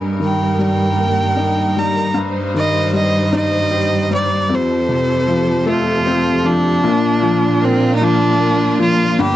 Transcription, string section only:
Already playing: G2 G3 D#4 A#4
2.16 G2 G3 C5
4.51 F2 F3 G4 A4
6.86 A#2 A#3 D4 F4
9.17 G2 G3

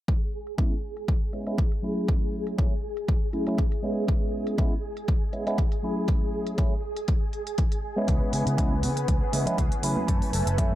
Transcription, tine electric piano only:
0.58 G#3 B3 C#4 E4
1.33 G#3 B3 C#4 E4
1.47 G#3 B3 C#4 E4
1.82 F#3 A3 C#4 E4
2.58 F#3 A3 C#4 E4
3.33 F#3 A3 C#4 E4
3.47 F#3 A3 C#4 E4
3.83 G#3 B3 C#4 E4
4.58 G#3 B3 C#4 E4
5.32 G#3 B3 C#4 E4
5.46 G#3 B3 C#4 E4
5.83 F#3 A3 C#4 E4
6.58 F#3 A3 C#4 E4
7.96 G#3 B3 C#4 E4
8.58 G#3 B3 C#4 E4
9.33 G#3 B3 C#4 E4
9.46 G#3 B3 C#4 E4
9.82 F#3 A3 C#4 E4
10.58 F#3 A3 C#4 E4

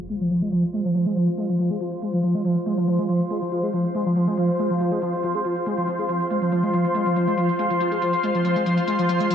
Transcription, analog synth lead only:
0.09 G#3
0.21 F3
0.31 F3
0.42 G#3
0.52 F3
0.73 G#3
0.85 F3
0.95 F3
1.06 G#3
1.16 F3
1.38 G#3
1.49 F3
1.59 F3
1.70 G#3
1.81 F3
2.02 G#3
2.13 F3
2.23 F3
2.35 G#3
2.45 F3
2.66 G#3
2.77 F3
2.88 F3
2.99 G#3
3.09 F3
3.30 G#3
3.42 F3
3.52 F3
3.63 G#3
3.73 F3
3.95 G#3
4.06 F3
4.16 F3
4.28 G#3
4.38 F3
4.59 G#3
4.70 F3
4.81 F3
4.92 G#3
5.02 F3
5.23 F3
5.35 G#3
5.45 F3
5.66 G#3
5.78 F3
5.88 F3
5.99 G#3
6.09 F3
6.31 G#3
6.42 F3
6.52 F3
6.63 G#3
6.73 F3
6.95 G#3
7.06 F3
7.16 F3
7.27 G#3
7.38 F3
7.59 G#3
7.70 F3
7.81 F3
7.92 G#3
8.02 F3
8.23 G#3
8.35 F3
8.45 F3
8.56 G#3
8.66 F3
8.88 G#3
8.99 F3
9.09 F3
9.20 G#3
9.30 F3

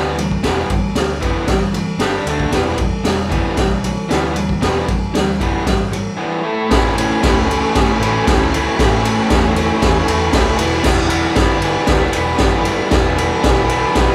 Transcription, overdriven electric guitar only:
Already playing: E3 G3 B3
0.17 E3 G3
0.43 E3 G3 B3
0.70 E3 G3
0.96 E3 G3
1.21 E3 G3 B3
1.49 E3 G3
1.74 E3 G3
2.00 G3 D4 G4
2.26 D3 A3 D4
2.52 E3 G3 B3
2.78 E3 G3
3.04 E3 G3
3.29 E3 G3 B3
3.58 E3 G3
3.84 E3 G3
4.08 E3 G3 B3
4.35 E3 G3
4.62 E3 G3 B3
4.88 E3 G3
5.14 E3 G3
5.40 E3 G3 B3
5.66 E3 G3
5.92 E3 G3
6.17 E3 G3 B3
6.43 A3 E4 A4
6.69 A2 E3 A3 C#4 E4
6.94 A2 E3 A3 C#4 E4
7.21 A2 E3 A3 C#4 E4
7.47 A2 E3 A3 C#4 E4
7.73 A2 E3 A3 C#4 E4
7.99 A2 E3 A3 C#4 E4
8.26 A2 E3 A3 C#4 E4
8.51 A2 E3 A3 C#4 E4
8.76 A2 E3 A3 C#4 E4
9.02 A2 E3 A3 C#4 E4
9.28 A2 E3 A3 C#4 E4
9.53 A2 E3 A3 C#4 E4
9.79 A2 E3 A3 C#4 E4
10.06 A2 E3 A3 C#4
10.10 E4
10.32 A2 E3 A3 C#4 E4
10.57 E3 G3 B3 E4
10.83 E3 G3 B3 E4
11.08 E3 G3 B3 E4
11.34 E3 G3 B3 E4
11.60 E3 G3 B3 E4
11.87 E3 G3 B3 E4
12.12 E3 G3 B3 E4
12.39 E3 G3 B3 E4
12.65 E3 G3 B3 E4
12.90 E3 G3 B3 E4
13.16 E3 G3 B3 E4
13.41 E3 G3 B3 E4
13.67 E3 G3 B3 E4
13.94 E3 G3 B3 E4

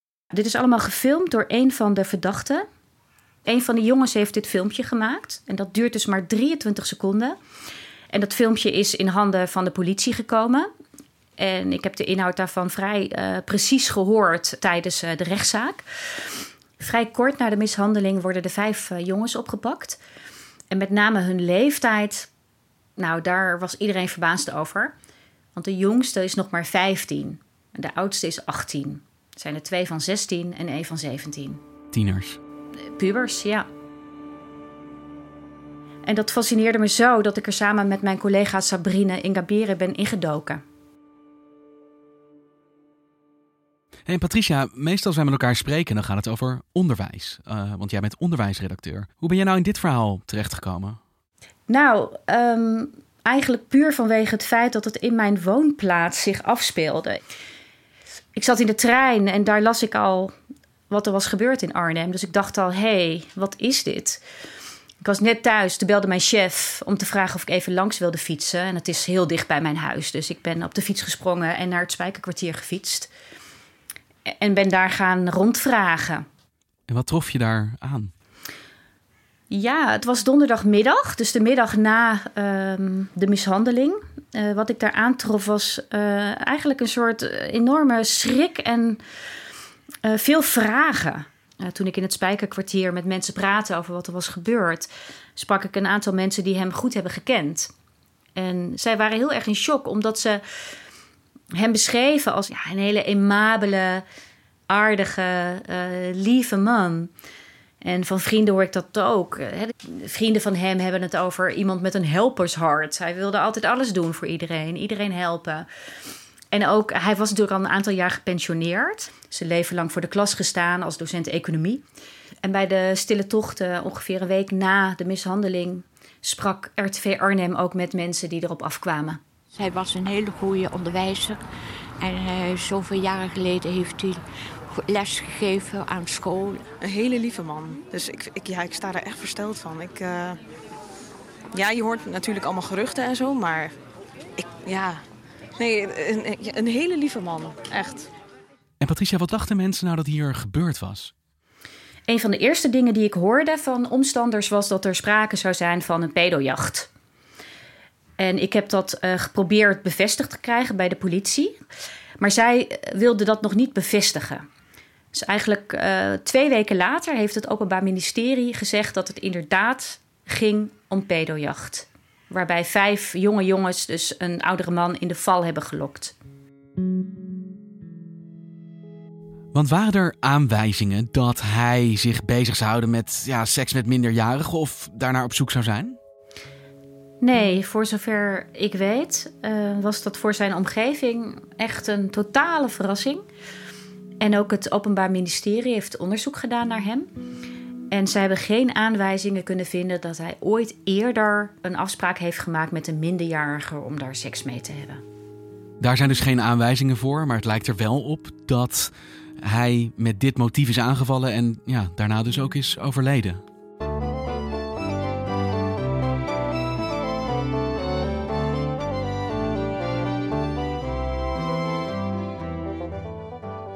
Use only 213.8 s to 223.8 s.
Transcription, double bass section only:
Already playing: D2
214.26 D2
214.76 G1
215.27 G2
215.78 C2
216.27 B1
216.77 A1
217.28 C2
217.78 D2
218.28 D2
218.79 G1
219.30 A1
219.80 B1
220.31 D2
220.82 C2
221.35 E2
221.87 G2
222.39 E2

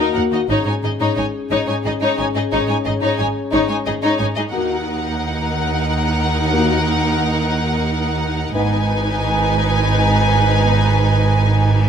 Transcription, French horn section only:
Already playing: A#3 F#4
0.49 C#4 G#4
4.52 A#3 F#4
6.53 A#3 F#4
8.54 B3 D#4
10.62 B3 D#4

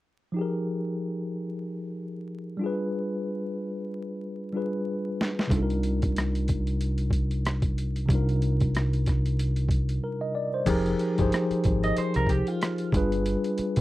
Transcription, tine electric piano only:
0.32 F3 D#4
0.37 G4 G#4
0.41 A#4
2.57 G3 D4
2.61 F4 G#4
2.66 B4
4.53 G3 D4 F4 G#4
4.57 B4
5.47 C3 G3 D4
5.52 D#4 F4 A4
5.63 A#4
8.06 C3 G3 D4
8.11 D#4 F4 A#4
10.04 A#4
10.21 D#5
10.35 D5
10.54 C5
10.65 F3 D#4 G4 G#4
10.70 A#4
11.17 F3 D#4 G4 G#4
11.21 C5
12.93 G3 D4 F4 G#4
12.97 B4

